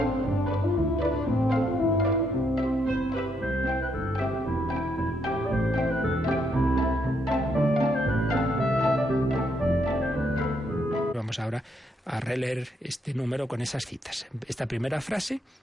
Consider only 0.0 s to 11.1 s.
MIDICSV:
0, 0, Header, 1, 10, 480
1, 0, Start_track
1, 0, Key_signature, 0, "major"
1, 0, Tempo, 513259
1, 234, Time_signature, 2, 2, 24, 8
1, 1674, Tempo, 541516
1, 3114, Tempo, 523104
1, 4554, Tempo, 514580
1, 6956, Key_signature, 0, "minor"
1, 8874, Tempo, 534759
1, 10238, End_track
2, 0, Start_track
2, 0, Title_t, "Violin section"
2, 0, Program_c, 0, 48
2, 4, Note_on_c, 0, 77, 53
2, 178, Note_off_c, 0, 77, 0
2, 483, Note_on_c, 0, 74, 48
2, 655, Note_off_c, 0, 74, 0
2, 952, Note_on_c, 0, 74, 57
2, 1130, Note_off_c, 0, 74, 0
2, 1431, Note_on_c, 0, 77, 47
2, 1612, Note_off_c, 0, 77, 0
2, 1916, Note_on_c, 0, 77, 45
2, 2094, Note_off_c, 0, 77, 0
2, 2396, Note_on_c, 0, 76, 39
2, 2576, Note_off_c, 0, 76, 0
2, 2880, Note_on_c, 0, 76, 36
2, 3055, Note_off_c, 0, 76, 0
2, 3363, Note_on_c, 0, 79, 40
2, 3538, Note_off_c, 0, 79, 0
2, 3837, Note_on_c, 0, 79, 45
2, 4015, Note_off_c, 0, 79, 0
2, 4327, Note_on_c, 0, 79, 45
2, 4500, Note_off_c, 0, 79, 0
2, 4800, Note_on_c, 0, 79, 52
2, 4978, Note_off_c, 0, 79, 0
2, 5288, Note_on_c, 0, 79, 51
2, 5464, Note_off_c, 0, 79, 0
2, 5766, Note_on_c, 0, 79, 58
2, 5945, Note_off_c, 0, 79, 0
2, 6248, Note_on_c, 0, 81, 54
2, 6424, Note_off_c, 0, 81, 0
2, 6723, Note_on_c, 0, 81, 64
2, 6897, Note_off_c, 0, 81, 0
2, 7198, Note_on_c, 0, 81, 59
2, 7373, Note_off_c, 0, 81, 0
2, 7678, Note_on_c, 0, 81, 61
2, 7854, Note_off_c, 0, 81, 0
2, 8148, Note_on_c, 0, 81, 55
2, 8328, Note_off_c, 0, 81, 0
2, 8634, Note_on_c, 0, 81, 54
2, 8813, Note_off_c, 0, 81, 0
2, 9109, Note_on_c, 0, 81, 46
2, 9285, Note_off_c, 0, 81, 0
2, 9580, Note_on_c, 0, 83, 43
2, 9763, Note_off_c, 0, 83, 0
2, 10073, Note_on_c, 0, 83, 38
2, 10238, Note_off_c, 0, 83, 0
2, 10238, End_track
3, 0, Start_track
3, 0, Title_t, "Violin section"
3, 0, Program_c, 1, 48
3, 0, Note_on_c, 1, 72, 59
3, 175, Note_off_c, 1, 72, 0
3, 464, Note_on_c, 1, 71, 55
3, 645, Note_off_c, 1, 71, 0
3, 949, Note_on_c, 1, 71, 56
3, 1128, Note_off_c, 1, 71, 0
3, 1413, Note_on_c, 1, 72, 48
3, 1603, Note_off_c, 1, 72, 0
3, 1907, Note_on_c, 1, 74, 47
3, 2089, Note_off_c, 1, 74, 0
3, 2394, Note_on_c, 1, 72, 36
3, 2575, Note_off_c, 1, 72, 0
3, 2877, Note_on_c, 1, 72, 39
3, 3054, Note_off_c, 1, 72, 0
3, 3354, Note_on_c, 1, 76, 42
3, 3533, Note_off_c, 1, 76, 0
3, 3834, Note_on_c, 1, 76, 51
3, 4013, Note_off_c, 1, 76, 0
3, 4324, Note_on_c, 1, 76, 44
3, 4498, Note_off_c, 1, 76, 0
3, 4811, Note_on_c, 1, 76, 52
3, 4984, Note_off_c, 1, 76, 0
3, 5288, Note_on_c, 1, 76, 48
3, 5464, Note_off_c, 1, 76, 0
3, 5761, Note_on_c, 1, 76, 60
3, 5941, Note_off_c, 1, 76, 0
3, 6252, Note_on_c, 1, 76, 53
3, 6426, Note_off_c, 1, 76, 0
3, 6713, Note_on_c, 1, 76, 61
3, 6892, Note_off_c, 1, 76, 0
3, 7184, Note_on_c, 1, 77, 58
3, 7365, Note_off_c, 1, 77, 0
3, 7672, Note_on_c, 1, 77, 62
3, 7851, Note_off_c, 1, 77, 0
3, 8142, Note_on_c, 1, 76, 57
3, 8324, Note_off_c, 1, 76, 0
3, 8623, Note_on_c, 1, 76, 55
3, 8807, Note_off_c, 1, 76, 0
3, 9101, Note_on_c, 1, 76, 51
3, 9281, Note_off_c, 1, 76, 0
3, 9571, Note_on_c, 1, 77, 45
3, 9758, Note_off_c, 1, 77, 0
3, 10068, Note_on_c, 1, 76, 37
3, 10238, Note_off_c, 1, 76, 0
3, 10238, End_track
4, 0, Start_track
4, 0, Title_t, "Clarinet"
4, 0, Program_c, 2, 71
4, 2642, Note_on_c, 2, 64, 48
4, 2863, Note_off_c, 2, 64, 0
4, 2885, Note_on_c, 2, 67, 47
4, 2989, Note_off_c, 2, 67, 0
4, 3118, Note_on_c, 2, 72, 66
4, 3469, Note_off_c, 2, 72, 0
4, 3486, Note_on_c, 2, 71, 56
4, 3537, Note_off_c, 2, 71, 0
4, 3593, Note_on_c, 2, 69, 54
4, 3834, Note_on_c, 2, 67, 58
4, 3847, Note_off_c, 2, 69, 0
4, 4062, Note_off_c, 2, 67, 0
4, 4068, Note_on_c, 2, 64, 62
4, 4541, Note_off_c, 2, 64, 0
4, 4546, Note_on_c, 2, 64, 59
4, 4657, Note_off_c, 2, 64, 0
4, 4810, Note_on_c, 2, 67, 66
4, 4997, Note_on_c, 2, 74, 54
4, 5011, Note_off_c, 2, 67, 0
4, 5062, Note_on_c, 2, 72, 73
4, 5076, Note_off_c, 2, 74, 0
4, 5415, Note_on_c, 2, 71, 65
4, 5429, Note_off_c, 2, 72, 0
4, 5529, Note_off_c, 2, 71, 0
4, 5537, Note_on_c, 2, 69, 69
4, 5643, Note_off_c, 2, 69, 0
4, 5759, Note_on_c, 2, 67, 66
4, 5869, Note_off_c, 2, 67, 0
4, 6012, Note_on_c, 2, 64, 64
4, 6477, Note_off_c, 2, 64, 0
4, 6948, Note_on_c, 2, 74, 83
4, 7321, Note_on_c, 2, 72, 74
4, 7335, Note_off_c, 2, 74, 0
4, 7435, Note_off_c, 2, 72, 0
4, 7441, Note_on_c, 2, 71, 77
4, 7672, Note_off_c, 2, 71, 0
4, 7680, Note_on_c, 2, 69, 72
4, 7912, Note_off_c, 2, 69, 0
4, 7926, Note_on_c, 2, 76, 89
4, 8271, Note_off_c, 2, 76, 0
4, 8281, Note_on_c, 2, 74, 67
4, 8333, Note_off_c, 2, 74, 0
4, 8388, Note_on_c, 2, 67, 72
4, 8497, Note_off_c, 2, 67, 0
4, 8630, Note_on_c, 2, 69, 62
4, 8740, Note_off_c, 2, 69, 0
4, 8863, Note_on_c, 2, 74, 76
4, 9241, Note_on_c, 2, 72, 59
4, 9255, Note_off_c, 2, 74, 0
4, 9363, Note_on_c, 2, 71, 62
4, 9376, Note_off_c, 2, 72, 0
4, 9581, Note_off_c, 2, 71, 0
4, 9586, Note_on_c, 2, 69, 52
4, 9695, Note_off_c, 2, 69, 0
4, 9831, Note_on_c, 2, 68, 49
4, 10238, Note_off_c, 2, 68, 0
4, 10238, End_track
5, 0, Start_track
5, 0, Title_t, "French horn section"
5, 0, Program_c, 3, 60
5, 5, Note_on_c, 3, 60, 72
5, 239, Note_off_c, 3, 60, 0
5, 240, Note_on_c, 3, 62, 70
5, 587, Note_off_c, 3, 62, 0
5, 598, Note_on_c, 3, 65, 72
5, 713, Note_off_c, 3, 65, 0
5, 728, Note_on_c, 3, 64, 64
5, 958, Note_off_c, 3, 64, 0
5, 959, Note_on_c, 3, 62, 76
5, 1181, Note_on_c, 3, 60, 68
5, 1195, Note_off_c, 3, 62, 0
5, 1541, Note_off_c, 3, 60, 0
5, 1547, Note_on_c, 3, 65, 62
5, 1670, Note_off_c, 3, 65, 0
5, 1671, Note_on_c, 3, 64, 71
5, 2024, Note_off_c, 3, 64, 0
5, 2037, Note_on_c, 3, 62, 54
5, 2090, Note_off_c, 3, 62, 0
5, 2155, Note_on_c, 3, 60, 58
5, 2864, Note_off_c, 3, 60, 0
5, 10238, End_track
6, 0, Start_track
6, 0, Title_t, "Harp"
6, 0, Program_c, 4, 46
6, 0, Note_on_c, 4, 45, 47
6, 0, Note_on_c, 4, 60, 36
6, 0, Note_on_c, 4, 65, 37
6, 0, Note_on_c, 4, 72, 38
6, 59, Note_on_c, 4, 43, 47
6, 98, Note_on_c, 4, 59, 39
6, 141, Note_on_c, 4, 62, 39
6, 162, Note_off_c, 4, 45, 0
6, 182, Note_off_c, 4, 60, 0
6, 184, Note_on_c, 4, 67, 37
6, 204, Note_off_c, 4, 65, 0
6, 225, Note_off_c, 4, 72, 0
6, 1021, Note_on_c, 4, 45, 43
6, 1062, Note_on_c, 4, 60, 39
6, 1102, Note_on_c, 4, 65, 36
6, 1121, Note_off_c, 4, 43, 0
6, 1141, Note_off_c, 4, 59, 0
6, 1145, Note_on_c, 4, 72, 39
6, 1162, Note_off_c, 4, 62, 0
6, 1184, Note_off_c, 4, 67, 0
6, 1507, Note_on_c, 4, 43, 46
6, 1549, Note_on_c, 4, 62, 37
6, 1579, Note_off_c, 4, 65, 0
6, 1590, Note_on_c, 4, 65, 36
6, 1611, Note_off_c, 4, 45, 0
6, 1631, Note_off_c, 4, 60, 0
6, 1632, Note_on_c, 4, 71, 38
6, 1673, Note_off_c, 4, 72, 0
6, 1997, Note_on_c, 4, 48, 36
6, 2035, Note_on_c, 4, 60, 28
6, 2074, Note_on_c, 4, 64, 30
6, 2094, Note_off_c, 4, 43, 0
6, 2113, Note_on_c, 4, 72, 28
6, 2114, Note_off_c, 4, 62, 0
6, 2133, Note_off_c, 4, 65, 0
6, 2153, Note_off_c, 4, 71, 0
6, 2950, Note_off_c, 4, 48, 0
6, 2961, Note_on_c, 4, 48, 37
6, 2986, Note_off_c, 4, 60, 0
6, 2997, Note_on_c, 4, 60, 33
6, 3029, Note_off_c, 4, 64, 0
6, 3039, Note_on_c, 4, 64, 31
6, 3077, Note_on_c, 4, 67, 32
6, 3908, Note_on_c, 4, 52, 39
6, 3942, Note_off_c, 4, 60, 0
6, 3953, Note_on_c, 4, 60, 33
6, 3985, Note_off_c, 4, 64, 0
6, 3996, Note_on_c, 4, 64, 32
6, 4015, Note_off_c, 4, 48, 0
6, 4022, Note_off_c, 4, 67, 0
6, 4033, Note_on_c, 4, 67, 33
6, 4868, Note_on_c, 4, 45, 46
6, 4896, Note_off_c, 4, 60, 0
6, 4907, Note_on_c, 4, 60, 36
6, 4940, Note_off_c, 4, 64, 0
6, 4952, Note_on_c, 4, 64, 39
6, 4972, Note_off_c, 4, 52, 0
6, 4984, Note_off_c, 4, 67, 0
6, 4995, Note_on_c, 4, 67, 37
6, 5674, Note_off_c, 4, 72, 0
6, 5823, Note_on_c, 4, 48, 50
6, 5856, Note_off_c, 4, 60, 0
6, 5867, Note_on_c, 4, 60, 40
6, 5897, Note_off_c, 4, 64, 0
6, 5908, Note_on_c, 4, 64, 41
6, 5940, Note_off_c, 4, 45, 0
6, 5949, Note_on_c, 4, 69, 45
6, 6003, Note_off_c, 4, 67, 0
6, 6781, Note_on_c, 4, 50, 51
6, 6813, Note_off_c, 4, 60, 0
6, 6825, Note_on_c, 4, 60, 41
6, 6866, Note_on_c, 4, 65, 44
6, 6884, Note_off_c, 4, 48, 0
6, 6899, Note_off_c, 4, 69, 0
6, 6910, Note_on_c, 4, 69, 41
6, 6926, Note_off_c, 4, 64, 0
6, 7750, Note_on_c, 4, 48, 54
6, 7781, Note_off_c, 4, 60, 0
6, 7793, Note_on_c, 4, 60, 39
6, 7833, Note_on_c, 4, 64, 42
6, 7844, Note_off_c, 4, 50, 0
6, 7865, Note_off_c, 4, 69, 0
6, 7876, Note_on_c, 4, 69, 40
6, 7887, Note_off_c, 4, 65, 0
6, 8710, Note_on_c, 4, 53, 47
6, 8742, Note_off_c, 4, 60, 0
6, 8754, Note_on_c, 4, 60, 38
6, 8782, Note_off_c, 4, 64, 0
6, 8793, Note_on_c, 4, 64, 36
6, 8812, Note_off_c, 4, 48, 0
6, 8824, Note_off_c, 4, 69, 0
6, 8835, Note_on_c, 4, 69, 35
6, 9193, Note_on_c, 4, 50, 44
6, 9232, Note_on_c, 4, 59, 37
6, 9272, Note_on_c, 4, 65, 38
6, 9307, Note_off_c, 4, 60, 0
6, 9313, Note_on_c, 4, 71, 39
6, 9326, Note_off_c, 4, 64, 0
6, 9346, Note_off_c, 4, 69, 0
6, 9667, Note_on_c, 4, 52, 34
6, 9698, Note_off_c, 4, 59, 0
6, 9708, Note_on_c, 4, 59, 28
6, 9747, Note_on_c, 4, 64, 28
6, 9769, Note_off_c, 4, 53, 0
6, 9771, Note_off_c, 4, 50, 0
6, 9778, Note_off_c, 4, 71, 0
6, 9789, Note_on_c, 4, 71, 27
6, 9810, Note_off_c, 4, 65, 0
6, 10238, Note_off_c, 4, 52, 0
6, 10238, Note_off_c, 4, 59, 0
6, 10238, Note_off_c, 4, 64, 0
6, 10238, Note_off_c, 4, 71, 0
6, 10238, End_track
7, 0, Start_track
7, 0, Title_t, "Viola section"
7, 0, Program_c, 5, 48
7, 2, Note_on_c, 5, 69, 53
7, 176, Note_off_c, 5, 69, 0
7, 469, Note_on_c, 5, 71, 51
7, 648, Note_off_c, 5, 71, 0
7, 950, Note_on_c, 5, 71, 58
7, 1129, Note_off_c, 5, 71, 0
7, 1440, Note_on_c, 5, 69, 47
7, 1617, Note_off_c, 5, 69, 0
7, 1914, Note_on_c, 5, 71, 46
7, 2093, Note_off_c, 5, 71, 0
7, 2412, Note_on_c, 5, 67, 36
7, 2585, Note_off_c, 5, 67, 0
7, 2632, Note_on_c, 5, 72, 44
7, 2703, Note_off_c, 5, 72, 0
7, 2878, Note_on_c, 5, 71, 40
7, 2949, Note_off_c, 5, 71, 0
7, 3347, Note_on_c, 5, 60, 43
7, 3529, Note_off_c, 5, 60, 0
7, 3842, Note_on_c, 5, 60, 49
7, 4017, Note_off_c, 5, 60, 0
7, 4321, Note_on_c, 5, 60, 41
7, 4496, Note_off_c, 5, 60, 0
7, 4796, Note_on_c, 5, 60, 49
7, 4976, Note_off_c, 5, 60, 0
7, 5291, Note_on_c, 5, 60, 53
7, 5466, Note_off_c, 5, 60, 0
7, 5769, Note_on_c, 5, 60, 60
7, 5946, Note_off_c, 5, 60, 0
7, 6242, Note_on_c, 5, 60, 57
7, 6421, Note_off_c, 5, 60, 0
7, 6722, Note_on_c, 5, 60, 65
7, 6896, Note_off_c, 5, 60, 0
7, 7199, Note_on_c, 5, 60, 57
7, 7373, Note_off_c, 5, 60, 0
7, 7678, Note_on_c, 5, 60, 62
7, 7854, Note_off_c, 5, 60, 0
7, 8161, Note_on_c, 5, 60, 56
7, 8335, Note_off_c, 5, 60, 0
7, 8639, Note_on_c, 5, 60, 52
7, 8816, Note_off_c, 5, 60, 0
7, 9130, Note_on_c, 5, 60, 48
7, 9296, Note_off_c, 5, 60, 0
7, 9587, Note_on_c, 5, 59, 43
7, 9767, Note_off_c, 5, 59, 0
7, 10072, Note_on_c, 5, 59, 40
7, 10238, Note_off_c, 5, 59, 0
7, 10238, End_track
8, 0, Start_track
8, 0, Title_t, "Cello section"
8, 0, Program_c, 6, 48
8, 0, Note_on_c, 6, 45, 61
8, 133, Note_off_c, 6, 45, 0
8, 225, Note_on_c, 6, 43, 65
8, 605, Note_off_c, 6, 43, 0
8, 704, Note_on_c, 6, 38, 60
8, 1086, Note_off_c, 6, 38, 0
8, 1189, Note_on_c, 6, 45, 64
8, 1572, Note_off_c, 6, 45, 0
8, 1676, Note_on_c, 6, 43, 56
8, 2053, Note_off_c, 6, 43, 0
8, 2145, Note_on_c, 6, 48, 51
8, 2532, Note_off_c, 6, 48, 0
8, 2634, Note_on_c, 6, 43, 42
8, 3013, Note_off_c, 6, 43, 0
8, 3108, Note_on_c, 6, 48, 56
8, 3490, Note_off_c, 6, 48, 0
8, 3589, Note_on_c, 6, 43, 52
8, 3972, Note_off_c, 6, 43, 0
8, 4073, Note_on_c, 6, 40, 60
8, 4453, Note_off_c, 6, 40, 0
8, 4547, Note_on_c, 6, 40, 53
8, 4932, Note_off_c, 6, 40, 0
8, 5033, Note_on_c, 6, 45, 63
8, 5418, Note_off_c, 6, 45, 0
8, 5527, Note_on_c, 6, 40, 64
8, 5907, Note_off_c, 6, 40, 0
8, 6003, Note_on_c, 6, 48, 70
8, 6382, Note_off_c, 6, 48, 0
8, 6474, Note_on_c, 6, 48, 64
8, 6852, Note_off_c, 6, 48, 0
8, 6956, Note_on_c, 6, 50, 76
8, 7331, Note_off_c, 6, 50, 0
8, 7430, Note_on_c, 6, 45, 64
8, 7811, Note_off_c, 6, 45, 0
8, 7900, Note_on_c, 6, 48, 69
8, 8284, Note_off_c, 6, 48, 0
8, 8383, Note_on_c, 6, 48, 67
8, 8768, Note_off_c, 6, 48, 0
8, 8871, Note_on_c, 6, 41, 59
8, 9245, Note_off_c, 6, 41, 0
8, 9347, Note_on_c, 6, 38, 51
8, 9727, Note_off_c, 6, 38, 0
8, 9827, Note_on_c, 6, 40, 51
8, 10212, Note_off_c, 6, 40, 0
8, 10238, End_track
9, 0, Start_track
9, 0, Title_t, "Double bass section"
9, 0, Program_c, 7, 48
9, 0, Note_on_c, 7, 33, 59
9, 130, Note_off_c, 7, 33, 0
9, 220, Note_on_c, 7, 31, 70
9, 603, Note_off_c, 7, 31, 0
9, 711, Note_on_c, 7, 38, 64
9, 1089, Note_off_c, 7, 38, 0
9, 1194, Note_on_c, 7, 33, 67
9, 1575, Note_off_c, 7, 33, 0
9, 1676, Note_on_c, 7, 31, 54
9, 2053, Note_off_c, 7, 31, 0
9, 2154, Note_on_c, 7, 36, 50
9, 2537, Note_off_c, 7, 36, 0
9, 2641, Note_on_c, 7, 31, 42
9, 3017, Note_off_c, 7, 31, 0
9, 3118, Note_on_c, 7, 36, 56
9, 3496, Note_off_c, 7, 36, 0
9, 3590, Note_on_c, 7, 31, 49
9, 3972, Note_off_c, 7, 31, 0
9, 4070, Note_on_c, 7, 28, 61
9, 4451, Note_off_c, 7, 28, 0
9, 4553, Note_on_c, 7, 28, 54
9, 4936, Note_off_c, 7, 28, 0
9, 5033, Note_on_c, 7, 33, 63
9, 5418, Note_off_c, 7, 33, 0
9, 5526, Note_on_c, 7, 28, 63
9, 5906, Note_off_c, 7, 28, 0
9, 6009, Note_on_c, 7, 36, 72
9, 6386, Note_off_c, 7, 36, 0
9, 6484, Note_on_c, 7, 36, 66
9, 6858, Note_off_c, 7, 36, 0
9, 6956, Note_on_c, 7, 38, 78
9, 7331, Note_off_c, 7, 38, 0
9, 7425, Note_on_c, 7, 33, 75
9, 7808, Note_off_c, 7, 33, 0
9, 7902, Note_on_c, 7, 36, 77
9, 8285, Note_off_c, 7, 36, 0
9, 8386, Note_on_c, 7, 36, 61
9, 8769, Note_off_c, 7, 36, 0
9, 8875, Note_on_c, 7, 29, 65
9, 9247, Note_off_c, 7, 29, 0
9, 9341, Note_on_c, 7, 38, 49
9, 9724, Note_off_c, 7, 38, 0
9, 9828, Note_on_c, 7, 28, 52
9, 10213, Note_off_c, 7, 28, 0
9, 10238, End_track
10, 0, Start_track
10, 0, Title_t, "Tuba"
10, 0, Program_c, 8, 58
10, 3111, Note_on_c, 8, 36, 52
10, 3492, Note_off_c, 8, 36, 0
10, 3589, Note_on_c, 8, 31, 52
10, 3972, Note_off_c, 8, 31, 0
10, 4067, Note_on_c, 8, 28, 55
10, 4450, Note_off_c, 8, 28, 0
10, 4546, Note_on_c, 8, 28, 54
10, 4932, Note_off_c, 8, 28, 0
10, 5036, Note_on_c, 8, 33, 59
10, 5420, Note_off_c, 8, 33, 0
10, 5519, Note_on_c, 8, 28, 60
10, 5903, Note_off_c, 8, 28, 0
10, 5996, Note_on_c, 8, 36, 66
10, 6378, Note_off_c, 8, 36, 0
10, 6482, Note_on_c, 8, 36, 70
10, 6857, Note_off_c, 8, 36, 0
10, 6951, Note_on_c, 8, 38, 70
10, 7328, Note_off_c, 8, 38, 0
10, 7425, Note_on_c, 8, 33, 66
10, 7808, Note_off_c, 8, 33, 0
10, 7905, Note_on_c, 8, 36, 64
10, 8287, Note_off_c, 8, 36, 0
10, 8387, Note_on_c, 8, 36, 63
10, 8770, Note_off_c, 8, 36, 0
10, 8874, Note_on_c, 8, 29, 58
10, 9247, Note_off_c, 8, 29, 0
10, 9348, Note_on_c, 8, 38, 51
10, 9727, Note_off_c, 8, 38, 0
10, 9822, Note_on_c, 8, 28, 45
10, 10210, Note_off_c, 8, 28, 0
10, 10238, End_track
0, 0, End_of_file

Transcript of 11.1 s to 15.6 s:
vamos ahora a releer este número con esas citas. Esta primera frase